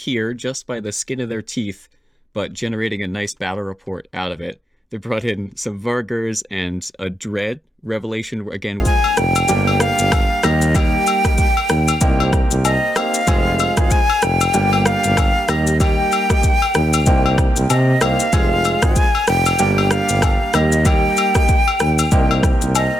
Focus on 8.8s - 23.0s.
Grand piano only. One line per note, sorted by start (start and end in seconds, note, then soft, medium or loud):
8.80 8.90 G#3 medium
8.80 8.91 C4 medium
8.80 8.91 F4 medium
8.80 8.91 G#4 medium
9.48 10.37 G3 medium
9.48 10.37 A#3 medium
9.48 10.37 D4 medium
9.48 10.37 G4 loud
10.43 10.65 G3 medium
10.43 10.65 A#3 medium
10.43 10.66 D#4 medium
10.43 10.66 G4 medium
10.75 11.20 G3 medium
10.75 11.20 A#3 medium
10.75 11.21 D#4 medium
10.75 11.21 G4 loud
11.25 11.43 G3 medium
11.25 11.43 A#3 medium
11.25 11.43 D#4 medium
11.25 11.43 G4 medium
12.01 12.89 A#3 medium
12.01 12.90 C4 medium
12.01 12.90 D#4 medium
12.01 12.90 G4 loud
12.96 13.18 A#3 medium
12.96 13.18 C4 medium
12.96 13.18 D#4 medium
12.96 13.18 G4 medium
13.27 13.73 G#3 medium
13.27 13.73 C4 medium
13.27 13.73 F4 medium
13.27 13.73 G#4 loud
13.77 13.96 G#3 medium
13.77 13.96 C4 medium
13.77 13.96 F4 medium
13.77 13.96 G#4 medium
14.54 15.42 G3 medium
14.54 15.42 A#3 medium
14.54 15.42 D4 medium
14.54 15.42 G4 loud
15.48 15.71 G3 medium
15.48 15.71 A#3 medium
15.48 15.71 D#4 medium
15.48 15.71 G4 medium
15.80 16.26 G3 medium
15.80 16.26 A#3 medium
15.80 16.26 D#4 medium
15.80 16.26 G4 loud
16.30 16.48 G3 medium
16.30 16.48 A#3 medium
16.30 16.49 D#4 medium
16.30 16.49 G4 medium
17.06 17.95 A#3 medium
17.06 17.95 C4 medium
17.06 17.95 D#4 medium
17.06 17.95 G4 loud
18.01 18.23 A#3 medium
18.01 18.23 C4 medium
18.01 18.23 D#4 medium
18.01 18.23 G4 medium
18.33 18.78 G#3 loud
18.33 18.78 C4 medium
18.33 18.78 F4 medium
18.33 18.79 G#4 loud
18.83 19.01 G#3 medium
18.83 19.01 C4 medium
18.83 19.01 F4 medium
18.83 19.01 G#4 medium
19.59 20.47 G3 medium
19.59 20.48 A#3 medium
19.59 20.48 D4 medium
19.59 20.48 G4 loud
20.54 20.76 G3 medium
20.54 20.76 A#3 medium
20.54 20.76 D#4 medium
20.54 20.76 G4 medium
20.85 21.31 G3 loud
20.85 21.31 A#3 medium
20.85 21.31 D#4 medium
20.85 21.31 G4 loud
21.35 21.54 G3 medium
21.35 21.54 A#3 medium
21.35 21.54 D#4 medium
21.35 21.54 G4 medium
22.12 23.00 A#3 medium
22.12 23.00 C4 medium
22.12 23.00 D#4 medium
22.12 23.00 G4 loud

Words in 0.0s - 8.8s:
here just by the skin of their teeth, but generating a nice battle report out of it. They brought in some Vargurs and a Dread revelation, again